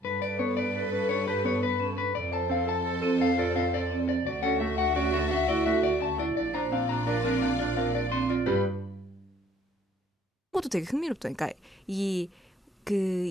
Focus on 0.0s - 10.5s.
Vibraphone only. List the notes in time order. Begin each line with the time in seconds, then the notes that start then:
0.22 B4
0.75 A4
0.92 C#4
1.28 G4
1.80 C#4
2.33 C5
2.85 A4
3.03 C4
3.38 F4
3.91 C4
4.43 A4
4.96 F#4
5.13 C#4
5.49 E4
5.66 F#4
6.01 C#4
6.18 E4
6.54 C5
7.07 A#4
7.24 C4
7.59 F4
7.77 A#4
8.11 C4
8.29 F4
8.46 G4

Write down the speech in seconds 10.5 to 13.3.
것도 되게 흥미롭다. 그러니까 이그